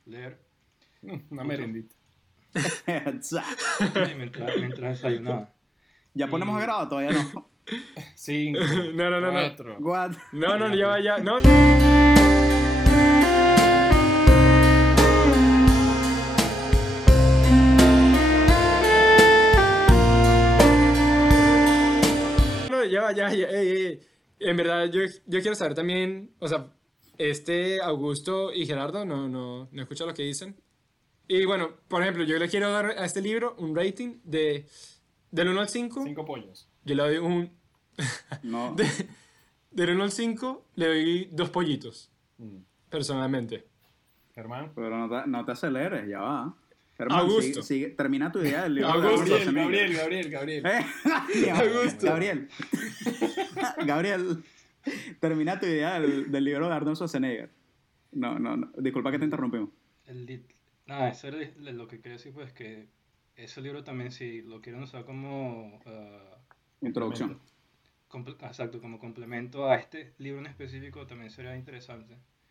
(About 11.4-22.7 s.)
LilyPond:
<<
  \new Staff \with { instrumentName = "Grand piano" } { \time 4/4 \key c \minor \tempo 4 = 85 c'4 <g' c'' d''>2. | c'4 <aes' bes' c''>2. | c'4 <f' a' ees''>2. | bes4 <bes' c'' d''>2. | }
  \new Staff \with { instrumentName = "Cello" } { \time 4/4 \key c \minor d'8 d'4 r8 d'8 f'4 ees'8~ | ees'4 ees'8 c'4 r4. | r8 c'4 ees'8 f'8 a'4 g'8 | f'4 d'8 d'2 r8 | }
  \new Staff \with { instrumentName = "String section" } { \time 4/4 \key c \minor <c c' g'>1 | <c bes aes'>1 | <ees a f'>1 | <c bes d''>1 | }
  \new Staff \with { instrumentName = "Fretless electric bass" } { \clef bass \time 4/4 \key c \minor c,1 | c,1 | c,1 | bes,,1 | }
  \new DrumStaff \with { instrumentName = "Drums" } \drummode { \time 4/4 <bd cymr>8 cymr8 <cymr sn>8 cymr8 <bd cymr>8 cymr8 <cymr sn>8 <bd cymr>8 | <bd cymr>8 cymr8 <cymr sn>8 cymr8 <bd cymr>8 cymr8 <cymr sn>8 <bd cymr>8 | <bd cymr>8 cymr8 <cymr sn>8 cymr8 <bd cymr>8 cymr8 <cymr sn>8 <bd cymr>8 | <bd cymr>8 cymr8 <cymr sn>8 cymr8 <bd cymr>8 cymr8 <cymr sn>8 <bd cymr>8 | }
>>